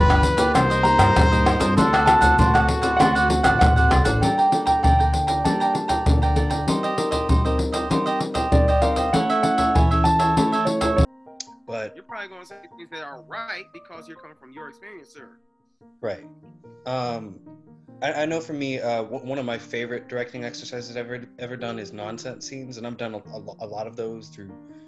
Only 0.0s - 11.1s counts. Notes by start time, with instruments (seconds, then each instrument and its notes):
Already playing: upright bass G1, nylon-string guitar D3, trumpet B4, grand piano B5
0.09 nylon-string guitar F3 B3 D4, cavaquinho G4 B4 D5, pandeiro, tamborim, shaker
0.23 muted cavaquinho stroke, pandeiro, shaker
0.37 nylon-string guitar A#3 D#4 G4, cavaquinho G4 B4 D5, pandeiro, shaker
0.54 upright bass C2, nylon-string guitar C3, cavaquinho D#4 A#4 C5 D#5, trumpet C5, pandeiro, tamborim, shaker, surdo
0.70 cavaquinho A#4 C5 D#5, pandeiro, shaker
0.83 nylon-string guitar A#3 D#4 G4, grand piano A#5, muted cavaquinho stroke, pandeiro
0.98 upright bass G2, cavaquinho A#4 C5 D#5, pandeiro, tamborim, shaker, surdo
1.16 upright bass G2, nylon-string guitar G2, pandeiro, tamborim, shaker, surdo
1.32 nylon-string guitar A#3 D#4 G4, cavaquinho A#4 C5 D#5, pandeiro, shaker, surdo
1.45 cavaquinho D#4 A#4 C5 D#5, pandeiro, tamborim
1.60 upright bass G2, nylon-string guitar C4 F#4 A4, cavaquinho A#4 C5 D#5, pandeiro, shaker, surdo
1.77 upright bass D2, nylon-string guitar D3, cavaquinho D4 C5 D5 F#5, trumpet A4, pandeiro, shaker, surdo
1.93 cavaquinho C5 D5 F#5, pandeiro, tamborim, shaker
2.06 nylon-string guitar C4 F#4 A4, grand piano A5, pandeiro, tamborim, shaker
2.21 upright bass D2, cavaquinho C5 D5 F#5, pandeiro, shaker, surdo
2.38 upright bass D2, nylon-string guitar A2, cavaquinho D4 C5 D5 F#5, trumpet F#4, pandeiro, shaker, surdo
2.54 nylon-string guitar C4 F#4 A4, cavaquinho C5 D5 F#5, pandeiro, tamborim, shaker
2.68 muted cavaquinho stroke, pandeiro
2.82 nylon-string guitar C4 F#4 A4, cavaquinho C5 D5 F#5, pandeiro, shaker
2.97 upright bass D2, nylon-string guitar D3 C4 F#4, cavaquinho D4 C5 D5, grand piano F#5, pandeiro, tamborim, shaker, surdo
3.01 nylon-string guitar A4, cavaquinho F#5
3.15 cavaquinho C5 D5 F#5, pandeiro, shaker
3.29 nylon-string guitar C4 F#4 A4, muted cavaquinho stroke, pandeiro
3.43 upright bass A1, cavaquinho C5 D5 F#5, pandeiro, tamborim, shaker, surdo
3.59 upright bass A1, nylon-string guitar A2, grand piano F#5, pandeiro, tamborim, shaker, surdo
3.76 nylon-string guitar C4 F#4 A4, cavaquinho C5 D5 F#5, pandeiro, shaker, surdo
3.90 upright bass C2, cavaquinho D4 C5 D5 F#5, pandeiro, tamborim, surdo
4.05 upright bass A1, nylon-string guitar A#3 D4 A4, cavaquinho C5 D5 F#5, pandeiro, shaker, surdo
4.21 nylon-string guitar G3, cavaquinho A4 D5 G5 A#5, grand piano G5, pandeiro, surdo
4.38 cavaquinho D5 G5 A#5, pandeiro
4.52 nylon-string guitar A#3 D4 A4, pandeiro
4.66 cavaquinho D5 G5 A#5, pandeiro, surdo
4.83 nylon-string guitar D3, cavaquinho A4 D5 G5 A#5, grand piano G5, pandeiro, surdo
4.99 nylon-string guitar A#3 D4 A4, cavaquinho D5 G5 A#5, pandeiro
5.13 muted cavaquinho stroke, pandeiro
5.27 cavaquinho D5 G5 A#5, pandeiro
5.44 nylon-string guitar G3 A#3 D4 A4, cavaquinho A4 D5 G5 A#5, grand piano A5, pandeiro, surdo
5.60 cavaquinho D5 G5 A#5, pandeiro
5.74 muted cavaquinho stroke, pandeiro
5.88 cavaquinho D5 G5 A#5, pandeiro, surdo
6.06 nylon-string guitar D3 A#3 D4 A4, pandeiro, surdo
6.22 cavaquinho D5 G5 A#5, pandeiro, surdo
6.36 nylon-string guitar A#3 D4 A4, cavaquinho A4 D5 G5 A#5, pandeiro, surdo
6.50 cavaquinho D5 G5 A#5, pandeiro, surdo
6.67 nylon-string guitar G3 C4 D#4 A#4, cavaquinho D#4 G4 C5 D#5, pandeiro, surdo
6.83 cavaquinho G4 C5 D#5, pandeiro
6.97 nylon-string guitar C4 D#4 A#4, pandeiro
7.11 cavaquinho G4 C5 D#5, pandeiro, surdo
7.29 nylon-string guitar G3, cavaquinho D#4 G4 C5 D#5, pandeiro, surdo
7.45 nylon-string guitar C4 D#4 A#4, cavaquinho G4 C5 D#5, pandeiro
7.59 muted cavaquinho stroke, pandeiro
7.72 cavaquinho G4 C5 D#5, pandeiro
7.90 nylon-string guitar G3 C4 D#4 A#4, cavaquinho D#4 G4 C5 D#5, pandeiro, surdo
8.06 cavaquinho G4 C5 D#5, pandeiro
8.20 muted cavaquinho stroke, pandeiro
8.34 cavaquinho G4 C5 D#5, pandeiro, surdo
8.52 nylon-string guitar G3 C4 D#4 A#4, grand piano D5, pandeiro, surdo
8.68 cavaquinho G4 C5 D#5, pandeiro, surdo
8.81 nylon-string guitar C4 D#4 A#4, cavaquinho D#4 G4 C5 D#5, grand piano F5, pandeiro
8.96 cavaquinho G4 C5 D#5, pandeiro, surdo
9.13 nylon-string guitar A3 C#4 E4 A4, cavaquinho E4 A4 C#5 E5, grand piano F#5, pandeiro, surdo
9.30 cavaquinho A4 C#5 E5, pandeiro
9.43 nylon-string guitar C#4 E4 A4, grand piano F#5, pandeiro
9.58 cavaquinho A4 C#5 E5, pandeiro, surdo
9.75 nylon-string guitar E3, cavaquinho E4 A4 C#5 E5, grand piano G#5, pandeiro, surdo
9.91 nylon-string guitar C#4 E4 A4, cavaquinho A4 C#5 E5, pandeiro
10.04 grand piano A5, muted cavaquinho stroke, pandeiro
10.19 cavaquinho A4 C#5 E5, pandeiro
10.37 nylon-string guitar A3 C#4 E4 A4, cavaquinho E4 A4 C#5 E5, pandeiro, surdo
10.52 cavaquinho A4 C#5 E5, pandeiro
10.65 nylon-string guitar C#4 E4 A4, grand piano C#5, muted cavaquinho stroke, pandeiro
10.81 cavaquinho A4 C#5 E5, pandeiro, surdo
10.97 nylon-string guitar E3, grand piano C#5, pandeiro, surdo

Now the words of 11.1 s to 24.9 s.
But you're probably going to say things that are right because you're coming from your experience, sir. Right. Um, I, I know for me, uh, w- one of my favorite directing exercises I've ever ever done is nonsense scenes, and I've done a, a, a lot of those through,